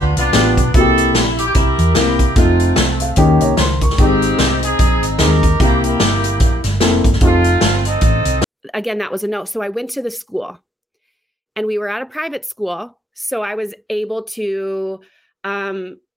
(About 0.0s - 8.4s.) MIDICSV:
0, 0, Header, 1, 5, 480
1, 0, Start_track
1, 0, Tempo, 404313
1, 880, Time_signature, 4, 2, 24, 8
1, 10024, End_track
2, 0, Start_track
2, 0, Title_t, "Horn section"
2, 0, Program_c, 0, 61
2, 0, Note_on_c, 0, 59, 66
2, 0, Note_on_c, 0, 62, 62
2, 0, Note_on_c, 0, 65, 68
2, 149, Note_off_c, 0, 65, 0
2, 193, Note_off_c, 0, 59, 0
2, 194, Note_off_c, 0, 62, 0
2, 207, Note_on_c, 0, 65, 82
2, 208, Note_on_c, 0, 59, 67
2, 208, Note_on_c, 0, 62, 65
2, 649, Note_off_c, 0, 65, 0
2, 838, Note_off_c, 0, 59, 0
2, 838, Note_off_c, 0, 62, 0
2, 882, Note_on_c, 0, 69, 94
2, 883, Note_on_c, 0, 64, 72
2, 1328, Note_off_c, 0, 69, 0
2, 1638, Note_on_c, 0, 67, 73
2, 1684, Note_off_c, 0, 67, 0
2, 1737, Note_on_c, 0, 67, 69
2, 1795, Note_off_c, 0, 64, 0
2, 1821, Note_off_c, 0, 67, 0
2, 1830, Note_on_c, 0, 70, 91
2, 1836, Note_on_c, 0, 67, 61
2, 1838, Note_on_c, 0, 64, 67
2, 2311, Note_off_c, 0, 64, 0
2, 2315, Note_off_c, 0, 67, 0
2, 2316, Note_off_c, 0, 70, 0
2, 2326, Note_on_c, 0, 64, 57
2, 2328, Note_on_c, 0, 58, 61
2, 2330, Note_on_c, 0, 67, 84
2, 2771, Note_off_c, 0, 64, 0
2, 2772, Note_off_c, 0, 58, 0
2, 2773, Note_off_c, 0, 67, 0
2, 2798, Note_on_c, 0, 60, 53
2, 2802, Note_on_c, 0, 65, 76
2, 2806, Note_on_c, 0, 57, 53
2, 3249, Note_off_c, 0, 65, 0
2, 3714, Note_off_c, 0, 60, 0
2, 3718, Note_off_c, 0, 57, 0
2, 4734, Note_on_c, 0, 67, 87
2, 4741, Note_on_c, 0, 60, 65
2, 4741, Note_on_c, 0, 63, 62
2, 5440, Note_off_c, 0, 67, 0
2, 5481, Note_off_c, 0, 60, 0
2, 5481, Note_off_c, 0, 63, 0
2, 5485, Note_on_c, 0, 68, 85
2, 5495, Note_on_c, 0, 60, 62
2, 5495, Note_on_c, 0, 63, 61
2, 5964, Note_off_c, 0, 68, 0
2, 6163, Note_off_c, 0, 63, 0
2, 6173, Note_on_c, 0, 70, 91
2, 6177, Note_on_c, 0, 63, 66
2, 6179, Note_on_c, 0, 67, 76
2, 6401, Note_off_c, 0, 60, 0
2, 6615, Note_off_c, 0, 70, 0
2, 6617, Note_off_c, 0, 63, 0
2, 6618, Note_off_c, 0, 67, 0
2, 6661, Note_on_c, 0, 64, 66
2, 6664, Note_on_c, 0, 67, 97
2, 6666, Note_on_c, 0, 58, 70
2, 6921, Note_off_c, 0, 64, 0
2, 6926, Note_off_c, 0, 58, 0
2, 6926, Note_off_c, 0, 67, 0
2, 6935, Note_on_c, 0, 64, 55
2, 6940, Note_on_c, 0, 58, 53
2, 6941, Note_on_c, 0, 67, 72
2, 7840, Note_off_c, 0, 64, 0
2, 7842, Note_off_c, 0, 58, 0
2, 7842, Note_off_c, 0, 67, 0
2, 8571, Note_on_c, 0, 57, 63
2, 8573, Note_on_c, 0, 60, 63
2, 8589, Note_on_c, 0, 65, 93
2, 9284, Note_off_c, 0, 65, 0
2, 9308, Note_off_c, 0, 60, 0
2, 9322, Note_on_c, 0, 60, 68
2, 9326, Note_on_c, 0, 63, 69
2, 9330, Note_on_c, 0, 69, 91
2, 9476, Note_off_c, 0, 57, 0
2, 10004, Note_off_c, 0, 69, 0
2, 10024, Note_off_c, 0, 60, 0
2, 10024, Note_off_c, 0, 63, 0
2, 10024, End_track
3, 0, Start_track
3, 0, Title_t, "Grand piano"
3, 0, Program_c, 1, 0
3, 403, Note_on_c, 1, 59, 67
3, 405, Note_on_c, 1, 62, 56
3, 405, Note_on_c, 1, 65, 57
3, 411, Note_on_c, 1, 67, 72
3, 692, Note_off_c, 1, 59, 0
3, 693, Note_off_c, 1, 62, 0
3, 693, Note_off_c, 1, 65, 0
3, 696, Note_off_c, 1, 67, 0
3, 890, Note_on_c, 1, 58, 68
3, 893, Note_on_c, 1, 60, 63
3, 895, Note_on_c, 1, 66, 56
3, 896, Note_on_c, 1, 48, 59
3, 898, Note_on_c, 1, 64, 60
3, 954, Note_off_c, 1, 66, 0
3, 955, Note_on_c, 1, 67, 75
3, 1400, Note_off_c, 1, 58, 0
3, 1402, Note_off_c, 1, 60, 0
3, 1404, Note_off_c, 1, 64, 0
3, 1432, Note_off_c, 1, 67, 0
3, 1600, Note_off_c, 1, 48, 0
3, 2324, Note_on_c, 1, 58, 68
3, 2330, Note_on_c, 1, 60, 57
3, 2334, Note_on_c, 1, 64, 59
3, 2335, Note_on_c, 1, 70, 73
3, 2614, Note_off_c, 1, 58, 0
3, 2617, Note_off_c, 1, 60, 0
3, 2619, Note_off_c, 1, 64, 0
3, 2620, Note_off_c, 1, 70, 0
3, 2810, Note_on_c, 1, 57, 66
3, 2813, Note_on_c, 1, 60, 62
3, 2818, Note_on_c, 1, 63, 64
3, 2818, Note_on_c, 1, 65, 77
3, 3322, Note_off_c, 1, 57, 0
3, 3323, Note_off_c, 1, 60, 0
3, 3325, Note_off_c, 1, 63, 0
3, 3325, Note_off_c, 1, 65, 0
3, 3582, Note_on_c, 1, 77, 65
3, 3761, Note_off_c, 1, 77, 0
3, 3771, Note_on_c, 1, 61, 78
3, 3774, Note_on_c, 1, 51, 72
3, 3774, Note_on_c, 1, 58, 83
3, 3774, Note_on_c, 1, 63, 77
3, 3776, Note_on_c, 1, 79, 67
3, 3780, Note_on_c, 1, 67, 91
3, 4029, Note_off_c, 1, 79, 0
3, 4058, Note_on_c, 1, 73, 60
3, 4059, Note_on_c, 1, 82, 60
3, 4167, Note_off_c, 1, 61, 0
3, 4168, Note_off_c, 1, 58, 0
3, 4168, Note_off_c, 1, 63, 0
3, 4171, Note_off_c, 1, 67, 0
3, 4239, Note_off_c, 1, 82, 0
3, 4242, Note_off_c, 1, 73, 0
3, 4264, Note_on_c, 1, 84, 62
3, 4265, Note_on_c, 1, 72, 58
3, 4480, Note_off_c, 1, 51, 0
3, 4513, Note_off_c, 1, 84, 0
3, 4519, Note_off_c, 1, 72, 0
3, 4542, Note_on_c, 1, 70, 55
3, 4544, Note_on_c, 1, 85, 63
3, 4722, Note_off_c, 1, 85, 0
3, 4744, Note_on_c, 1, 56, 62
3, 4745, Note_on_c, 1, 60, 56
3, 4747, Note_on_c, 1, 44, 57
3, 4748, Note_on_c, 1, 63, 58
3, 4749, Note_on_c, 1, 67, 71
3, 4989, Note_off_c, 1, 70, 0
3, 5249, Note_off_c, 1, 56, 0
3, 5249, Note_off_c, 1, 60, 0
3, 5251, Note_off_c, 1, 63, 0
3, 5251, Note_off_c, 1, 67, 0
3, 5447, Note_off_c, 1, 44, 0
3, 6169, Note_on_c, 1, 60, 59
3, 6172, Note_on_c, 1, 56, 62
3, 6174, Note_on_c, 1, 63, 62
3, 6177, Note_on_c, 1, 68, 71
3, 6457, Note_off_c, 1, 60, 0
3, 6459, Note_off_c, 1, 56, 0
3, 6460, Note_off_c, 1, 63, 0
3, 6461, Note_off_c, 1, 68, 0
3, 6645, Note_on_c, 1, 58, 67
3, 6650, Note_on_c, 1, 48, 60
3, 6651, Note_on_c, 1, 60, 61
3, 6652, Note_on_c, 1, 64, 58
3, 6655, Note_on_c, 1, 67, 73
3, 7158, Note_off_c, 1, 58, 0
3, 7161, Note_off_c, 1, 60, 0
3, 7162, Note_off_c, 1, 64, 0
3, 7163, Note_off_c, 1, 67, 0
3, 7357, Note_off_c, 1, 48, 0
3, 8078, Note_on_c, 1, 58, 75
3, 8080, Note_on_c, 1, 60, 73
3, 8084, Note_on_c, 1, 64, 76
3, 8089, Note_on_c, 1, 69, 81
3, 8370, Note_off_c, 1, 58, 0
3, 8371, Note_off_c, 1, 60, 0
3, 8373, Note_off_c, 1, 64, 0
3, 8376, Note_off_c, 1, 69, 0
3, 8566, Note_on_c, 1, 60, 67
3, 8571, Note_on_c, 1, 65, 61
3, 8572, Note_on_c, 1, 63, 61
3, 8579, Note_on_c, 1, 67, 57
3, 8630, Note_on_c, 1, 69, 76
3, 8637, Note_off_c, 1, 67, 0
3, 9076, Note_off_c, 1, 60, 0
3, 9079, Note_off_c, 1, 65, 0
3, 9080, Note_off_c, 1, 63, 0
3, 9109, Note_off_c, 1, 69, 0
3, 10024, End_track
4, 0, Start_track
4, 0, Title_t, "Fingered electric bass"
4, 0, Program_c, 2, 33
4, 0, Note_on_c, 2, 38, 79
4, 155, Note_off_c, 2, 38, 0
4, 197, Note_on_c, 2, 36, 83
4, 369, Note_off_c, 2, 36, 0
4, 402, Note_on_c, 2, 33, 86
4, 680, Note_off_c, 2, 33, 0
4, 680, Note_on_c, 2, 35, 85
4, 851, Note_off_c, 2, 35, 0
4, 885, Note_on_c, 2, 36, 92
4, 1361, Note_off_c, 2, 36, 0
4, 1361, Note_on_c, 2, 34, 81
4, 1769, Note_off_c, 2, 34, 0
4, 1844, Note_on_c, 2, 36, 93
4, 2080, Note_off_c, 2, 36, 0
4, 2115, Note_on_c, 2, 40, 82
4, 2289, Note_off_c, 2, 40, 0
4, 2323, Note_on_c, 2, 36, 80
4, 2804, Note_on_c, 2, 29, 90
4, 2822, Note_off_c, 2, 36, 0
4, 3212, Note_off_c, 2, 29, 0
4, 3286, Note_on_c, 2, 36, 83
4, 3693, Note_off_c, 2, 36, 0
4, 3764, Note_on_c, 2, 39, 84
4, 4001, Note_off_c, 2, 39, 0
4, 4044, Note_on_c, 2, 36, 72
4, 4215, Note_off_c, 2, 36, 0
4, 4252, Note_on_c, 2, 37, 76
4, 4657, Note_off_c, 2, 37, 0
4, 4732, Note_on_c, 2, 32, 85
4, 5137, Note_off_c, 2, 32, 0
4, 5210, Note_on_c, 2, 36, 75
4, 5616, Note_off_c, 2, 36, 0
4, 5691, Note_on_c, 2, 34, 86
4, 5962, Note_off_c, 2, 34, 0
4, 5962, Note_on_c, 2, 32, 75
4, 6164, Note_on_c, 2, 39, 85
4, 6182, Note_off_c, 2, 32, 0
4, 6572, Note_off_c, 2, 39, 0
4, 6647, Note_on_c, 2, 36, 84
4, 7054, Note_off_c, 2, 36, 0
4, 7127, Note_on_c, 2, 31, 75
4, 7607, Note_off_c, 2, 31, 0
4, 7607, Note_on_c, 2, 34, 75
4, 7841, Note_off_c, 2, 34, 0
4, 7884, Note_on_c, 2, 31, 91
4, 8084, Note_off_c, 2, 31, 0
4, 8084, Note_on_c, 2, 29, 89
4, 8319, Note_off_c, 2, 29, 0
4, 8362, Note_on_c, 2, 31, 85
4, 8532, Note_off_c, 2, 31, 0
4, 8562, Note_on_c, 2, 29, 91
4, 8969, Note_off_c, 2, 29, 0
4, 9040, Note_on_c, 2, 31, 81
4, 9447, Note_off_c, 2, 31, 0
4, 9518, Note_on_c, 2, 33, 81
4, 9754, Note_off_c, 2, 33, 0
4, 9803, Note_on_c, 2, 36, 82
4, 9971, Note_off_c, 2, 36, 0
4, 10024, End_track
5, 0, Start_track
5, 0, Title_t, "Drums"
5, 199, Note_on_c, 9, 42, 76
5, 317, Note_off_c, 9, 42, 0
5, 391, Note_on_c, 9, 38, 89
5, 392, Note_on_c, 9, 42, 80
5, 510, Note_off_c, 9, 38, 0
5, 511, Note_off_c, 9, 42, 0
5, 681, Note_on_c, 9, 36, 73
5, 682, Note_on_c, 9, 42, 68
5, 800, Note_off_c, 9, 36, 0
5, 801, Note_off_c, 9, 42, 0
5, 879, Note_on_c, 9, 42, 82
5, 881, Note_on_c, 9, 36, 101
5, 998, Note_off_c, 9, 42, 0
5, 1000, Note_off_c, 9, 36, 0
5, 1160, Note_on_c, 9, 42, 60
5, 1279, Note_off_c, 9, 42, 0
5, 1361, Note_on_c, 9, 38, 101
5, 1365, Note_on_c, 9, 42, 69
5, 1480, Note_off_c, 9, 38, 0
5, 1484, Note_off_c, 9, 42, 0
5, 1644, Note_on_c, 9, 42, 76
5, 1763, Note_off_c, 9, 42, 0
5, 1834, Note_on_c, 9, 42, 84
5, 1843, Note_on_c, 9, 36, 98
5, 1953, Note_off_c, 9, 42, 0
5, 1961, Note_off_c, 9, 36, 0
5, 2121, Note_on_c, 9, 42, 71
5, 2240, Note_off_c, 9, 42, 0
5, 2313, Note_on_c, 9, 38, 87
5, 2314, Note_on_c, 9, 42, 83
5, 2432, Note_off_c, 9, 38, 0
5, 2433, Note_off_c, 9, 42, 0
5, 2603, Note_on_c, 9, 36, 72
5, 2603, Note_on_c, 9, 42, 68
5, 2722, Note_off_c, 9, 36, 0
5, 2722, Note_off_c, 9, 42, 0
5, 2800, Note_on_c, 9, 42, 79
5, 2803, Note_on_c, 9, 36, 105
5, 2918, Note_off_c, 9, 42, 0
5, 2922, Note_off_c, 9, 36, 0
5, 3082, Note_on_c, 9, 42, 61
5, 3201, Note_off_c, 9, 42, 0
5, 3277, Note_on_c, 9, 38, 103
5, 3281, Note_on_c, 9, 42, 67
5, 3396, Note_off_c, 9, 38, 0
5, 3400, Note_off_c, 9, 42, 0
5, 3560, Note_on_c, 9, 42, 69
5, 3679, Note_off_c, 9, 42, 0
5, 3751, Note_on_c, 9, 42, 82
5, 3765, Note_on_c, 9, 36, 96
5, 3870, Note_off_c, 9, 42, 0
5, 3883, Note_off_c, 9, 36, 0
5, 4043, Note_on_c, 9, 42, 70
5, 4161, Note_off_c, 9, 42, 0
5, 4240, Note_on_c, 9, 38, 87
5, 4241, Note_on_c, 9, 42, 74
5, 4359, Note_off_c, 9, 38, 0
5, 4360, Note_off_c, 9, 42, 0
5, 4527, Note_on_c, 9, 42, 62
5, 4529, Note_on_c, 9, 36, 77
5, 4629, Note_on_c, 9, 38, 36
5, 4645, Note_off_c, 9, 42, 0
5, 4647, Note_off_c, 9, 36, 0
5, 4727, Note_on_c, 9, 42, 78
5, 4730, Note_on_c, 9, 36, 104
5, 4748, Note_off_c, 9, 38, 0
5, 4845, Note_off_c, 9, 42, 0
5, 4849, Note_off_c, 9, 36, 0
5, 5011, Note_on_c, 9, 42, 58
5, 5130, Note_off_c, 9, 42, 0
5, 5206, Note_on_c, 9, 38, 102
5, 5210, Note_on_c, 9, 42, 70
5, 5325, Note_off_c, 9, 38, 0
5, 5329, Note_off_c, 9, 42, 0
5, 5492, Note_on_c, 9, 42, 71
5, 5610, Note_off_c, 9, 42, 0
5, 5685, Note_on_c, 9, 42, 84
5, 5690, Note_on_c, 9, 36, 91
5, 5804, Note_off_c, 9, 42, 0
5, 5809, Note_off_c, 9, 36, 0
5, 5969, Note_on_c, 9, 42, 70
5, 6087, Note_off_c, 9, 42, 0
5, 6157, Note_on_c, 9, 38, 92
5, 6158, Note_on_c, 9, 42, 81
5, 6276, Note_off_c, 9, 38, 0
5, 6277, Note_off_c, 9, 42, 0
5, 6448, Note_on_c, 9, 36, 75
5, 6450, Note_on_c, 9, 42, 64
5, 6567, Note_off_c, 9, 36, 0
5, 6569, Note_off_c, 9, 42, 0
5, 6649, Note_on_c, 9, 36, 99
5, 6649, Note_on_c, 9, 42, 76
5, 6767, Note_off_c, 9, 36, 0
5, 6767, Note_off_c, 9, 42, 0
5, 6930, Note_on_c, 9, 42, 60
5, 7049, Note_off_c, 9, 42, 0
5, 7120, Note_on_c, 9, 38, 105
5, 7124, Note_on_c, 9, 42, 69
5, 7239, Note_off_c, 9, 38, 0
5, 7243, Note_off_c, 9, 42, 0
5, 7405, Note_on_c, 9, 42, 72
5, 7523, Note_off_c, 9, 42, 0
5, 7596, Note_on_c, 9, 42, 83
5, 7604, Note_on_c, 9, 36, 94
5, 7715, Note_off_c, 9, 42, 0
5, 7723, Note_off_c, 9, 36, 0
5, 7880, Note_on_c, 9, 42, 71
5, 7883, Note_on_c, 9, 38, 33
5, 7999, Note_off_c, 9, 42, 0
5, 8001, Note_off_c, 9, 38, 0
5, 8078, Note_on_c, 9, 38, 88
5, 8079, Note_on_c, 9, 42, 78
5, 8197, Note_off_c, 9, 38, 0
5, 8198, Note_off_c, 9, 42, 0
5, 8363, Note_on_c, 9, 36, 81
5, 8365, Note_on_c, 9, 42, 66
5, 8462, Note_on_c, 9, 38, 37
5, 8482, Note_off_c, 9, 36, 0
5, 8484, Note_off_c, 9, 42, 0
5, 8557, Note_on_c, 9, 42, 77
5, 8562, Note_on_c, 9, 36, 101
5, 8581, Note_off_c, 9, 38, 0
5, 8675, Note_off_c, 9, 42, 0
5, 8681, Note_off_c, 9, 36, 0
5, 8836, Note_on_c, 9, 42, 60
5, 8955, Note_off_c, 9, 42, 0
5, 9034, Note_on_c, 9, 38, 100
5, 9038, Note_on_c, 9, 42, 68
5, 9153, Note_off_c, 9, 38, 0
5, 9157, Note_off_c, 9, 42, 0
5, 9320, Note_on_c, 9, 42, 70
5, 9439, Note_off_c, 9, 42, 0
5, 9510, Note_on_c, 9, 42, 78
5, 9519, Note_on_c, 9, 36, 94
5, 9628, Note_off_c, 9, 42, 0
5, 9638, Note_off_c, 9, 36, 0
5, 9797, Note_on_c, 9, 42, 73
5, 9915, Note_off_c, 9, 42, 0
5, 10024, End_track
0, 0, End_of_file